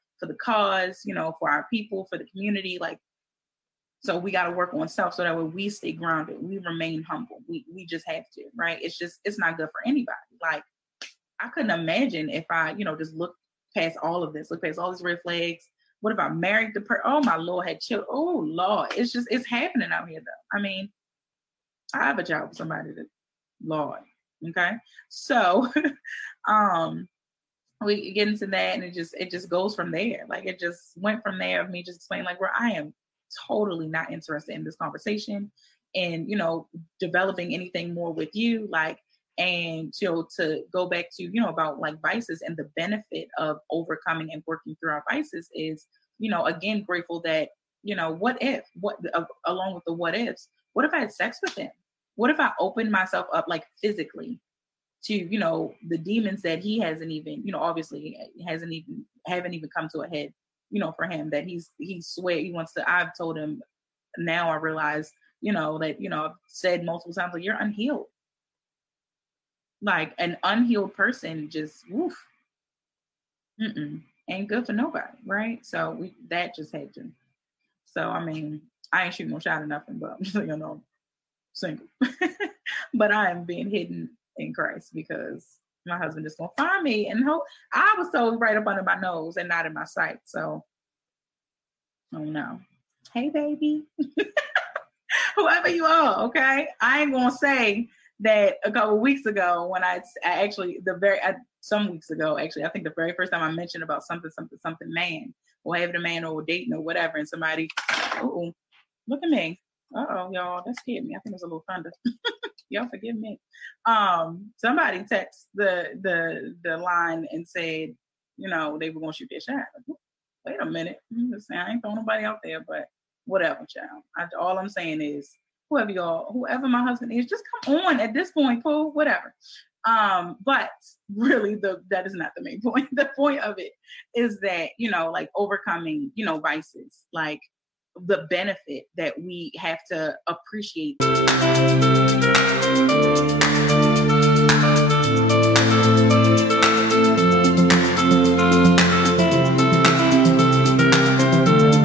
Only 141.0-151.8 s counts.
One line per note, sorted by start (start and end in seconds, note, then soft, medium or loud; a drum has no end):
141.00 141.52 C3 medium
141.00 142.87 C3 medium
141.00 141.52 C4 medium
141.00 142.87 C4 medium
141.00 141.52 E4 medium
141.00 141.52 G4 medium
141.00 142.87 G4 medium
141.00 141.34 A4 medium
141.00 141.52 C5 medium
141.00 142.87 E5 medium
141.00 142.87 G5 medium
141.00 closed hi-hat medium
141.00 cabasa medium
141.15 closed hi-hat medium
141.15 cabasa soft
141.28 clap loud
141.28 closed hi-hat medium
141.28 cabasa soft
141.41 141.74 E4 medium
141.41 closed hi-hat soft
141.41 cabasa soft
141.55 142.05 C3 medium
141.55 142.05 C4 medium
141.55 142.05 E4 medium
141.55 142.05 G4 medium
141.55 142.05 C5 medium
141.55 closed hi-hat medium
141.55 cabasa medium
141.68 closed hi-hat medium
141.68 cabasa soft
141.81 142.14 A4 medium
141.81 closed hi-hat medium
141.81 cabasa soft
141.95 closed hi-hat medium
141.95 cabasa soft
142.08 closed hi-hat medium
142.08 cabasa medium
142.22 142.54 A#4 medium
142.22 closed hi-hat medium
142.22 cabasa soft
142.35 clap loud
142.35 closed hi-hat medium
142.35 cabasa medium
142.48 closed hi-hat medium
142.48 cabasa soft
142.62 142.86 C4 medium
142.62 142.86 E4 medium
142.62 142.86 G4 medium
142.62 142.83 C5 medium
142.62 142.86 C5 loud
142.62 closed hi-hat medium
142.62 cabasa medium
142.75 closed hi-hat medium
142.75 cabasa soft
142.89 143.66 D3 medium
142.89 145.01 D3 medium
142.89 143.66 A3 medium
142.89 143.66 D4 medium
142.89 145.01 D4 medium
142.89 143.66 F4 medium
142.89 143.66 A4 loud
142.89 145.01 A4 medium
142.89 143.21 D5 medium
142.89 145.01 F5 medium
142.89 145.01 A5 medium
142.89 closed hi-hat medium
142.89 cabasa soft
143.02 cabasa soft
143.15 closed hi-hat medium
143.15 cabasa medium
143.28 closed hi-hat medium
143.28 cabasa soft
143.42 clap loud
143.42 closed hi-hat medium
143.42 cabasa medium
143.55 closed hi-hat soft
143.55 cabasa soft
143.69 145.00 D3 medium
143.69 145.00 A3 medium
143.69 145.00 D4 medium
143.69 145.00 F4 medium
143.69 145.00 A4 loud
143.69 144.01 D5 medium
143.69 closed hi-hat medium
143.69 cabasa medium
143.82 closed hi-hat medium
143.82 cabasa soft
143.96 closed hi-hat medium
143.96 cabasa soft
144.09 144.52 A4 medium
144.09 cabasa soft
144.22 closed hi-hat medium
144.22 cabasa medium
144.36 closed hi-hat medium
144.36 cabasa soft
144.49 clap loud
144.49 closed hi-hat medium
144.49 cabasa soft
144.63 144.84 D5 medium
144.76 closed hi-hat medium
144.76 cabasa medium
144.90 145.22 A4 medium
144.90 closed hi-hat medium
144.90 cabasa soft
145.03 145.80 A2 medium
145.03 147.15 A3 medium
145.03 145.80 A3 medium
145.03 145.80 C4 medium
145.03 147.15 E4 medium
145.03 145.80 E4 medium
145.03 145.80 A4 medium
145.03 147.15 C5 medium
145.03 147.15 A5 medium
145.03 147.15 E6 medium
145.03 closed hi-hat medium
145.03 cabasa medium
145.16 cabasa soft
145.29 145.62 D5 medium
145.29 closed hi-hat medium
145.29 cabasa medium
145.43 closed hi-hat medium
145.43 cabasa soft
145.56 clap loud
145.56 closed hi-hat medium
145.56 cabasa soft
145.70 146.02 A4 medium
145.70 closed hi-hat soft
145.70 cabasa soft
145.83 146.34 A2 medium
145.83 146.34 A3 medium
145.83 146.34 C4 medium
145.83 146.34 E4 medium
145.83 146.34 A4 medium
145.83 closed hi-hat medium
145.83 cabasa medium
145.97 closed hi-hat medium
145.97 cabasa soft
146.10 146.42 D5 medium
146.10 closed hi-hat medium
146.10 cabasa soft
146.24 closed hi-hat soft
146.24 cabasa soft
146.37 closed hi-hat medium
146.37 cabasa medium
146.50 146.83 A4 medium
146.50 closed hi-hat medium
146.50 cabasa soft
146.63 clap loud
146.63 closed hi-hat medium
146.63 cabasa soft
146.77 closed hi-hat soft
146.77 cabasa soft
146.90 147.14 A3 medium
146.90 147.14 C4 medium
146.90 147.14 E4 medium
146.90 147.12 A4 medium
146.90 147.14 A4 loud
146.90 closed hi-hat medium
146.90 cabasa medium
147.04 closed hi-hat medium
147.04 cabasa soft
147.17 147.23 F3 medium
147.17 149.29 F3 medium
147.17 147.95 F3 medium
147.17 151.42 C4 medium
147.17 147.95 C4 medium
147.17 147.95 F4 medium
147.17 147.50 A4 medium
147.17 149.30 A4 medium
147.17 147.95 A4 medium
147.17 147.95 C5 loud
147.17 149.29 F5 medium
147.17 149.30 C6 medium
147.17 closed hi-hat medium
147.17 cabasa soft
147.31 cabasa soft
147.44 147.53 C4 medium
147.44 closed hi-hat medium
147.44 cabasa medium
147.57 147.63 F3 medium
147.57 closed hi-hat medium
147.57 cabasa soft
147.71 147.76 F3 medium
147.71 clap loud
147.71 closed hi-hat medium
147.71 cabasa medium
147.85 closed hi-hat medium
147.85 cabasa soft
147.97 149.28 F3 medium
147.97 149.28 C4 medium
147.97 148.06 C4 medium
147.97 149.28 F4 medium
147.97 149.28 A4 medium
147.97 148.30 A4 medium
147.97 149.28 C5 loud
147.97 closed hi-hat medium
147.97 cabasa medium
148.11 148.16 F3 loud
148.11 closed hi-hat medium
148.11 cabasa soft
148.24 148.30 F3 medium
148.24 closed hi-hat medium
148.24 cabasa medium
148.38 148.81 F4 medium
148.38 cabasa soft
148.51 148.60 C4 medium
148.51 closed hi-hat medium
148.51 cabasa medium
148.65 148.70 F3 loud
148.65 closed hi-hat medium
148.65 cabasa soft
148.78 148.83 F3 medium
148.78 clap loud
148.78 closed hi-hat medium
148.78 cabasa soft
148.92 149.13 A4 medium
149.05 149.14 C4 medium
149.05 closed hi-hat medium
149.05 cabasa medium
149.18 149.23 F3 loud
149.18 149.51 E4 medium
149.18 closed hi-hat medium
149.18 cabasa soft
149.31 151.44 C3 medium
149.31 150.09 C3 medium
149.31 149.37 E3 medium
149.31 150.09 C4 medium
149.31 150.09 E4 medium
149.31 150.09 G4 medium
149.31 151.44 G4 medium
149.31 150.09 C5 medium
149.31 151.44 E5 medium
149.31 151.44 G5 medium
149.31 closed hi-hat medium
149.31 cabasa medium
149.45 cabasa soft
149.58 149.67 C4 medium
149.58 149.91 A4 medium
149.58 closed hi-hat medium
149.58 cabasa medium
149.72 149.77 E3 loud
149.72 closed hi-hat medium
149.72 cabasa soft
149.85 149.91 E3 medium
149.85 clap loud
149.85 closed hi-hat medium
149.85 cabasa medium
149.98 150.31 E4 medium
149.98 closed hi-hat soft
149.98 cabasa soft
150.11 150.62 C3 medium
150.11 150.62 C4 medium
150.11 150.21 C4 medium
150.11 150.62 E4 medium
150.11 150.62 G4 medium
150.11 150.62 C5 medium
150.11 closed hi-hat medium
150.11 cabasa medium
150.25 150.31 E3 loud
150.25 closed hi-hat medium
150.25 cabasa soft
150.39 150.44 E3 medium
150.39 150.71 A4 medium
150.39 closed hi-hat medium
150.39 cabasa medium
150.52 closed hi-hat soft
150.52 cabasa soft
150.66 150.74 C4 medium
150.66 closed hi-hat medium
150.66 cabasa medium
150.79 150.84 E3 loud
150.79 151.11 A#4 medium
150.79 closed hi-hat medium
150.79 cabasa soft
150.92 150.98 E3 medium
150.92 clap loud
150.92 closed hi-hat medium
150.92 cabasa medium
151.06 closed hi-hat medium
151.06 cabasa soft
151.19 151.28 C4 medium
151.19 151.43 C4 medium
151.19 151.43 E4 medium
151.19 151.43 G4 medium
151.19 151.41 C5 medium
151.19 151.43 C5 loud
151.19 closed hi-hat medium
151.19 cabasa medium
151.32 151.38 E3 medium
151.32 closed hi-hat medium
151.32 cabasa soft
151.46 151.84 D3 medium
151.46 151.51 F3 medium
151.46 151.84 A3 medium
151.46 151.84 D4 medium
151.46 151.84 F4 medium
151.46 151.84 A4 medium
151.46 151.84 A4 loud
151.46 151.78 A4 medium
151.46 151.84 F5 medium
151.46 151.84 A5 medium
151.46 closed hi-hat medium
151.46 cabasa soft
151.59 cabasa soft
151.72 151.81 D4 medium
151.72 closed hi-hat medium
151.72 cabasa medium